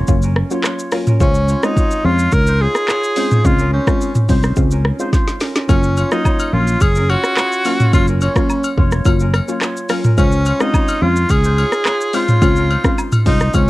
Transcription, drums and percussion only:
0.08 kick, shaker
0.22 shaker
0.36 cross-stick
0.51 shaker
0.64 cross-stick, clap, shaker
0.79 shaker
0.92 cross-stick, open hi-hat, shaker
1.07 mid tom, shaker
1.20 kick, shaker
1.34 shaker
1.48 shaker
1.63 cross-stick, shaker
1.77 kick, shaker
1.91 shaker
2.19 shaker
2.32 kick, shaker
2.47 shaker
2.75 cross-stick, shaker
2.89 cross-stick, clap, shaker
3.04 shaker
3.16 open hi-hat, shaker
3.31 mid tom, shaker
3.45 kick, shaker
3.59 shaker
3.87 kick, cross-stick, shaker
4.01 shaker
4.15 mid tom, shaker
4.29 kick, open hi-hat, shaker
4.43 cross-stick, shaker
4.56 kick, shaker
4.71 shaker
4.85 cross-stick
5.00 shaker
5.13 kick, snare, shaker
5.28 snare, shaker
5.41 snare, open hi-hat, shaker
5.56 snare, shaker
5.69 kick, high agogo, shaker
5.83 shaker
5.97 high agogo, shaker
6.12 cross-stick, shaker
6.25 kick, low woodblock, shaker
6.39 high agogo, shaker
6.67 shaker
6.81 kick, high agogo, shaker
6.95 shaker
7.10 high agogo
7.24 cross-stick, shaker
7.37 cross-stick, clap, low woodblock, shaker
7.52 shaker
7.65 open hi-hat, high agogo, shaker
7.80 mid tom, shaker
7.93 kick, high agogo, shaker
8.07 shaker
8.21 high agogo, shaker
8.36 kick, cross-stick, shaker
8.50 low woodblock, shaker
8.64 high agogo, shaker
8.78 kick
8.92 cross-stick, shaker
9.05 kick, high agogo, shaker
9.20 shaker
9.34 cross-stick, high agogo
9.48 shaker
9.61 cross-stick, clap, low woodblock, shaker
9.77 shaker
9.89 cross-stick, open hi-hat, high agogo, shaker
10.04 mid tom, shaker
10.18 kick, high agogo, shaker
10.32 shaker
10.46 high agogo, shaker
10.60 cross-stick, shaker
10.74 kick, low woodblock, shaker
10.88 high agogo, shaker
11.16 shaker
11.29 kick, high agogo, shaker
11.44 shaker
11.58 high agogo
11.72 cross-stick, shaker
11.86 cross-stick, clap, low woodblock, shaker
12.01 shaker
12.13 open hi-hat, high agogo, shaker
12.29 mid tom, shaker
12.42 kick, high agogo, shaker
12.56 shaker
12.71 high agogo
12.85 kick, cross-stick, shaker
12.98 low woodblock, shaker
13.12 mid tom, high agogo, shaker
13.26 kick, open hi-hat, shaker
13.40 cross-stick, shaker
13.54 kick, high agogo, shaker

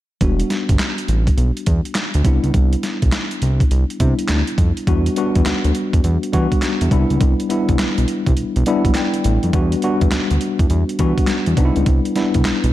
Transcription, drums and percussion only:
0.21 kick, closed hi-hat
0.40 closed hi-hat
0.50 snare, closed hi-hat
0.69 kick, closed hi-hat
0.79 snare, clap, closed hi-hat
0.98 closed hi-hat
1.08 closed hi-hat
1.27 kick, closed hi-hat
1.38 closed hi-hat
1.57 closed hi-hat
1.66 kick, closed hi-hat
1.85 closed hi-hat
1.95 snare, clap, closed hi-hat
2.14 closed hi-hat
2.25 kick, closed hi-hat
2.44 closed hi-hat
2.54 kick, closed hi-hat
2.73 closed hi-hat
2.83 snare, closed hi-hat
3.02 kick, closed hi-hat
3.12 snare, clap, closed hi-hat
3.31 closed hi-hat
3.42 closed hi-hat
3.60 kick, closed hi-hat
3.71 closed hi-hat
3.90 closed hi-hat
4.00 kick, closed hi-hat
4.19 closed hi-hat
4.28 snare, clap, closed hi-hat
4.47 closed hi-hat
4.58 kick, closed hi-hat
4.77 closed hi-hat
4.87 kick, closed hi-hat
5.06 closed hi-hat
5.16 closed hi-hat
5.35 kick, closed hi-hat
5.46 snare, clap, closed hi-hat
5.64 closed hi-hat
5.75 closed hi-hat
5.93 kick, closed hi-hat
6.04 closed hi-hat
6.23 closed hi-hat
6.33 kick, closed hi-hat
6.52 kick, closed hi-hat
6.62 snare, clap, closed hi-hat
6.81 closed hi-hat
6.91 kick, closed hi-hat
7.10 closed hi-hat
7.21 kick, closed hi-hat
7.40 closed hi-hat
7.50 closed hi-hat
7.69 kick, closed hi-hat
7.79 snare, clap, closed hi-hat
7.98 closed hi-hat
8.08 closed hi-hat
8.27 kick, closed hi-hat
8.37 closed hi-hat
8.56 closed hi-hat
8.66 closed hi-hat
8.85 kick, closed hi-hat
8.95 snare, clap, closed hi-hat
9.14 closed hi-hat
9.24 closed hi-hat
9.43 closed hi-hat
9.53 kick, closed hi-hat
9.72 closed hi-hat
9.82 closed hi-hat
10.01 kick, closed hi-hat
10.11 snare, clap, closed hi-hat
10.30 closed hi-hat
10.41 closed hi-hat
10.59 kick, closed hi-hat
10.70 closed hi-hat
10.89 closed hi-hat
10.99 kick, closed hi-hat
11.18 kick, closed hi-hat
11.27 snare, clap, closed hi-hat
11.46 closed hi-hat
11.57 kick, closed hi-hat
11.76 closed hi-hat
11.86 kick, closed hi-hat
12.05 closed hi-hat
12.16 snare, closed hi-hat
12.34 kick, closed hi-hat
12.45 snare, clap, closed hi-hat
12.64 closed hi-hat

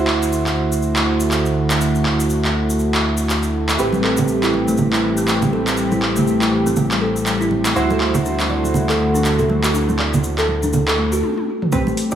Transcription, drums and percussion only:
0.07 clap
0.23 shaker
0.32 shaker
0.47 clap, shaker
0.72 shaker
0.82 shaker
0.96 clap, shaker
1.20 shaker
1.31 clap, shaker
1.45 shaker
1.70 clap, shaker
1.81 shaker
1.95 shaker
2.06 clap
2.20 shaker
2.30 shaker
2.45 clap, shaker
2.70 shaker
2.79 shaker
2.94 clap, shaker
3.17 shaker
3.30 clap, shaker
3.43 shaker
3.69 clap, shaker
3.79 shaker
3.93 high conga, shaker
4.04 clap
4.17 low conga, shaker
4.28 shaker
4.43 clap, shaker
4.54 high conga
4.68 high conga, shaker
4.77 low conga, shaker
4.93 clap, shaker
5.17 shaker
5.28 clap, shaker
5.42 low conga, shaker
5.53 high conga
5.67 clap, shaker
5.77 shaker
5.92 high conga, shaker
6.02 clap
6.16 low conga, shaker
6.27 shaker
6.42 clap, shaker
6.66 high conga, shaker
6.76 low conga, shaker
6.91 clap, shaker
7.16 shaker
7.26 clap, shaker
7.41 shaker
7.51 high conga
7.65 clap, shaker
7.76 shaker
7.90 high conga, shaker
8.00 clap
8.15 low conga, shaker
8.26 shaker
8.40 clap, shaker
8.50 high conga
8.64 high conga, shaker
8.74 low conga, shaker
8.89 clap, shaker
9.15 shaker
9.25 clap, shaker
9.39 low conga, shaker
9.50 high conga
9.64 clap, shaker
9.74 shaker
9.89 high conga, shaker
9.99 clap
10.14 low conga, shaker
10.24 shaker
10.38 clap, shaker
10.49 high conga
10.63 high conga, shaker
10.73 low conga, shaker
10.88 clap, shaker
11.12 shaker
11.23 high tom
11.38 high tom
11.62 mid tom
11.72 kick, shaker
11.87 high conga, shaker
11.97 open hi-hat
12.12 mid tom, shaker

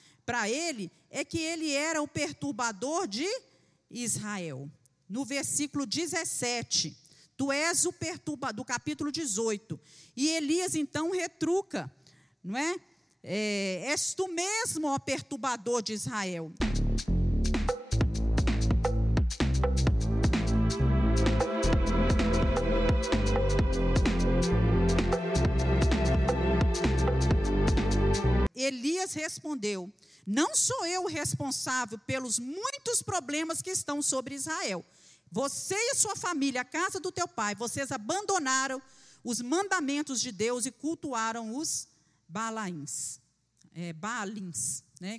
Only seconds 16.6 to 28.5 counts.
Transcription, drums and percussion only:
16.61 snare
16.75 shaker
16.99 shaker
17.45 shaker
17.54 snare
17.69 low woodblock, shaker
17.92 shaker
18.01 kick
18.15 shaker
18.38 kick, shaker
18.47 snare
18.61 shaker
18.71 kick
18.85 low woodblock, shaker
19.17 kick
19.31 shaker
19.40 snare
19.54 shaker
19.63 low woodblock
19.78 shaker
19.87 kick
20.01 shaker
20.24 kick, shaker
20.33 snare
20.47 shaker
20.71 shaker
21.17 shaker
21.26 snare
21.40 low woodblock, shaker
21.63 shaker
21.73 kick
21.87 shaker
22.10 kick, shaker
22.19 snare
22.34 shaker
22.42 kick
22.57 low woodblock, shaker
22.89 kick
23.03 shaker
23.12 snare
23.27 shaker
23.36 low woodblock
23.50 shaker
23.59 kick
23.73 shaker
23.96 kick, shaker
24.06 snare
24.20 shaker
24.43 shaker
24.89 shaker
24.99 snare
25.13 low woodblock, shaker
25.36 shaker
25.45 kick
25.59 shaker
25.82 kick, shaker
25.91 snare
26.05 shaker
26.14 kick
26.29 low woodblock, shaker
26.61 kick
26.75 shaker
26.84 snare
26.98 shaker
27.08 low woodblock
27.21 shaker
27.31 kick
27.45 shaker
27.68 kick, shaker
27.77 snare
27.91 shaker
28.15 shaker

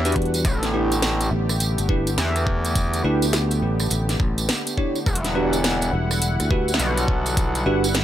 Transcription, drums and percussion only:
0.05 closed hi-hat, tambourine
0.12 closed hi-hat
0.16 kick, closed hi-hat
0.22 closed hi-hat
0.25 closed hi-hat
0.34 closed hi-hat, tambourine
0.45 kick, closed hi-hat, tambourine
0.63 snare, closed hi-hat, tambourine
0.92 closed hi-hat, tambourine
1.02 snare, closed hi-hat, tambourine
1.20 closed hi-hat, tambourine
1.49 cross-stick, tambourine
1.60 closed hi-hat, tambourine
1.78 closed hi-hat, tambourine
1.89 kick
2.07 closed hi-hat, tambourine
2.18 snare, closed hi-hat, tambourine
2.36 cross-stick, closed hi-hat, tambourine
2.47 kick
2.65 closed hi-hat, tambourine
2.75 kick, closed hi-hat, tambourine
2.93 closed hi-hat, tambourine
3.22 closed hi-hat, tambourine
3.33 snare, closed hi-hat, tambourine
3.51 closed hi-hat, tambourine
3.80 cross-stick, tambourine
3.90 closed hi-hat, tambourine
4.09 snare, closed hi-hat, tambourine
4.20 kick
4.38 closed hi-hat, tambourine
4.49 snare, closed hi-hat, tambourine
4.67 closed hi-hat, tambourine
4.78 kick
4.95 tambourine
5.06 kick, tambourine
5.15 closed hi-hat
5.24 snare, closed hi-hat, tambourine
5.53 closed hi-hat, tambourine
5.64 snare, closed hi-hat, tambourine
5.81 closed hi-hat, tambourine
6.11 cross-stick, tambourine
6.22 closed hi-hat, tambourine
6.40 cross-stick, closed hi-hat, tambourine
6.51 kick
6.68 closed hi-hat, tambourine
6.74 snare
6.79 closed hi-hat, tambourine
6.97 cross-stick, closed hi-hat, tambourine
7.08 kick
7.26 closed hi-hat, tambourine
7.37 kick, closed hi-hat, tambourine
7.55 closed hi-hat, tambourine
7.84 closed hi-hat, tambourine
7.94 snare, closed hi-hat, tambourine

